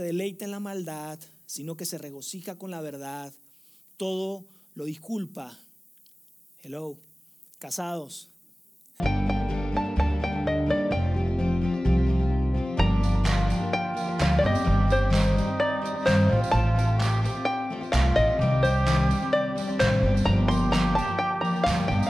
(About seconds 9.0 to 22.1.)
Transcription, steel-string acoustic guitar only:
\new Staff \with { instrumentName = "Steel-string acoustic guitar" } { \clef bass \time 4/4 \key g \minor \tempo 4 = 128 << { r8 d'4 bes8 d'2 | r8 g'4 f'8 g'2~ | g'1 | r1 |
r1 | r1 | r1 | } \\ { g,4 g4. d8 d8 ees8 | f4 c'4. c8 ees8 f8 | r1 | r1 |
r1 | r1 | r1 | } >> }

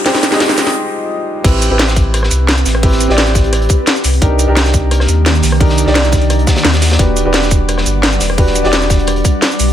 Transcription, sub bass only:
\new Staff \with { instrumentName = "Sub bass" } { \clef bass \time 4/4 \key c \major \tempo 4 = 173 r1 | a,,8. a,,4.~ a,,16 c,4 a,,8~ | a,,8. a,,4.~ a,,16 r4 c,8 | c,8. c,4.~ c,16 ees,4 c,8~ |
c,8. c,4.~ c,16 r8 ees,4 | e,,8. e,,4.~ e,,16 g,,4 e,,8~ | e,,8. e,,4.~ e,,16 r4 b,,8 | }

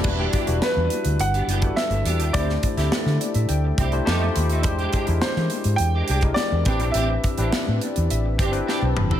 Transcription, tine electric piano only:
\new Staff \with { instrumentName = "Tine electric piano" } { \time 4/4 \key e \minor \tempo 4 = 104 << { r1 | r4. d''16 e''16 g''4 a''8 b''8 | r1 | r4. d''8 e''8 g''8 a''8 b''8 | } \\ { <g d' e' fis' b'>8. <g d' e' fis' b'>2 <g d' e' fis' a'>4~ <g d' e' fis' a'>16 | <a d' e' g' c''>8. <a d' e' g' a'>2 <a d' e' g' c''>16 <a ees' f' g' c''>4 | <gis d' e' g' bis'>8. <gis d' e' g' ais'>2 <gis d' e' g' ais'>8. <c' d' e' g' b'>8~ | <c' d' e' g' b'>8. <c' d' e' g' b'>2 <c' d' e' g' b'>4~ <c' d' e' g' b'>16 | } >> }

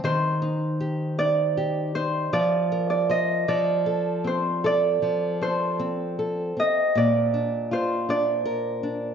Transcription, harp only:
\new Staff \with { instrumentName = "Harp" } { \time 6/8 \key f \mixolydian \tempo 4. = 52 c''4. d''4 c''8 | d''8. d''16 ees''8 d''4 c''8 | d''4 c''4. ees''8 | d''4 c''8 d''4 r8 | }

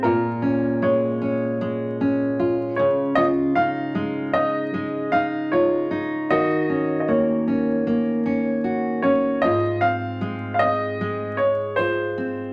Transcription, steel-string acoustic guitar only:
\new Staff \with { instrumentName = "Steel-string acoustic guitar" } { \time 4/4 \key des \major \tempo 4 = 76 <bes, f'>8 des'8 aes8 des'8 aes8 des'8 f'8 des8 | <des f'>8 ees'8 aes8 ees'8 aes8 ees'8 f'8 ees'8 | <ees ges'>8 des'8 bes8 des'8 bes8 des'8 ges'8 des'8 | <aes, f'>8 c'8 aes8 c'8 aes4 f'8 c'8 | }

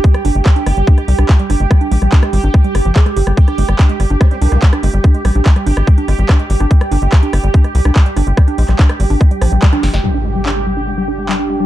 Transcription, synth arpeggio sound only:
\new Staff \with { instrumentName = "Synth arpeggio sound" } { \clef bass \time 4/4 \key g \phrygian \tempo 4 = 144 aes16 g16 d'16 aes16 g16 d'16 aes16 g16 d'16 aes16 g16 d'16 aes16 g16 d'16 aes16 | g16 d'16 aes16 g16 d'16 aes16 g16 d'16 aes16 g16 g'16 f16 aes'16 aes16 g'16 g16 | g16 d'16 aes16 g16 d'16 aes16 g16 d'16 aes16 g16 d'16 aes16 g16 d'16 aes16 g16 | d'16 aes16 g16 d'16 aes16 g16 d'16 aes16 g16 d'16 aes16 g16 d'16 aes16 g16 d'16 |
aes16 g16 d'16 aes16 g16 d'16 aes16 g16 d'16 aes16 g16 d'16 aes16 g16 d'16 aes16 | g16 d'16 aes16 g16 d'16 aes16 g16 d'16 aes16 g16 f16 g16 g16 d'16 f16 aes16 | g16 d'16 aes16 g16 d'16 aes16 g16 d'16 aes16 g16 d'16 aes16 g16 d'16 aes16 g16 | }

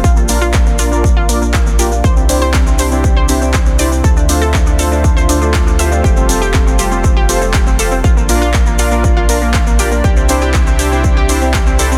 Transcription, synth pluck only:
\new Staff \with { instrumentName = "Synth pluck" } { \time 4/4 \key bes \lydian \tempo 4 = 120 f'16 bes16 bes16 f'16 bes16 bes16 f'16 bes16 bes16 f'16 bes16 bes16 f'16 bes16 g'16 bes16 | c''16 c'16 c'16 c''16 c'16 c'16 c''16 c'16 c'16 c''16 c'16 c'16 c''16 c'16 d''16 c'16 | a'16 d'16 d'16 a'16 d'16 d'16 a'16 d'16 d'16 c''16 d'16 d'16 d''16 d'16 e''16 d'16 | g'16 c'16 c'16 g'16 c'16 c'16 g'16 c'16 c'16 g'16 c'16 c'16 g'16 c'16 a'16 c'16 |
f'16 bes16 bes16 f'16 bes16 bes16 f'16 bes16 bes16 f'16 bes16 bes16 f'16 bes16 g'16 bes16 | g'16 c'16 c'16 g'16 c'16 c'16 g'16 c'16 c'16 g'16 c'16 c'16 g'16 c'16 a'16 c'16 | }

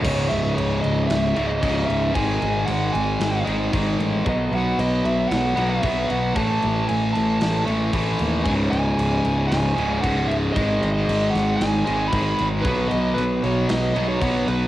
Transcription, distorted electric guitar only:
\new Staff \with { instrumentName = "Distorted electric guitar" } { \clef bass \time 4/4 \key cis \minor \tempo 4 = 114 <cis, gis, cis>2~ <cis, gis, cis>8 <cis, gis, cis>8 <cis, gis, cis>4 | <gis, dis gis>2~ <gis, dis gis>8 <gis, dis gis>8 <gis, dis gis>4 | <b, fis b>2~ <b, fis b>8 <b, fis b>8 <b, fis b>4 | <a, e a>2~ <a, e a>8 <a, e a>8 <a, e a>4 |
<cis, gis, cis>2~ <cis, gis, cis>8 <cis, gis, cis>8 <cis, gis, cis>4 | <gis, dis gis>2~ <gis, dis gis>8 <gis, dis gis>8 <gis, dis gis>4 | <b, fis b>2~ <b, fis b>8 <b, fis b>8 <b, fis b>4 | }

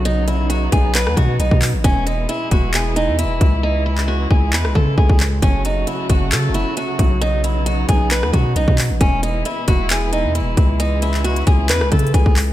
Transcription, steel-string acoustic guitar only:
\new Staff \with { instrumentName = "Steel-string acoustic guitar" } { \time 4/4 \key e \major \tempo 4 = 134 dis'8 e'8 fis'8 gis'8 b'8 fis'8 dis'8 r8 | cis'8 dis'8 e'8 fis'8 gis'8 dis'8 e'4 | dis'8 e'8 fis'8 gis'8 b'8 a'8 gis'8 r8 | cis'8 dis'8 e'8 fis'8 a'8 e'8 fis'4 |
dis'8 e'8 fis'8 gis'8 b'8 fis'8 dis'8 r8 | cis'8 dis'8 e'8 fis'8 gis'8 dis'8 e'4 | dis'8 e'8 fis'8 gis'8 b'8 a'8 gis'8 r8 | }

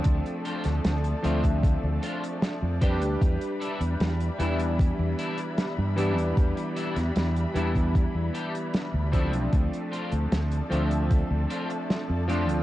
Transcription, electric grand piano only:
\new Staff \with { instrumentName = "Electric grand piano" } { \time 4/4 \key d \dorian \tempo 4 = 76 <f a c' d'>4. <f a c' d' e''>2 <g d' g' b'>8~ | <g d' g' b'>4. <e g b d' e'>2 <e g b d' g'>8~ | <e g b d' g'>4. <e g b d' e'>2 <f a c' d'>8~ | <f a c' d'>4. <f a c' d' e''>2 <f a c' d' f'>8 | }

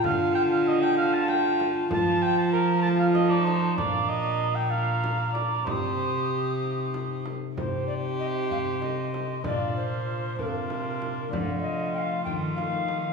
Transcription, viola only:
\new Staff \with { instrumentName = "Viola" } { \time 6/8 \key c \dorian \tempo 4. = 64 f'4. f'4. | f'4. f'8. ees'8. | d'4. d'4. | g'2~ g'8. r16 |
g'2. | d'4. d'4. | a2. | }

